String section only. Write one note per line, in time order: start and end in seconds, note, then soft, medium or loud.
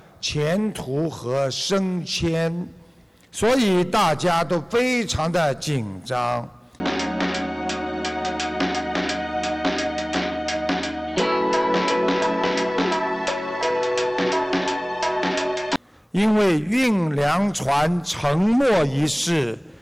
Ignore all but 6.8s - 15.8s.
6.80 11.15 D#4 medium
6.80 8.37 C#5 medium
6.80 11.15 F#5 medium
8.41 11.17 D#5 medium
11.18 15.76 F#4 medium
11.18 13.95 E5 medium
11.18 15.76 A5 medium
13.98 15.76 D#5 medium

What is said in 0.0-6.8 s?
前途和升迁，所以大家都非常的紧张。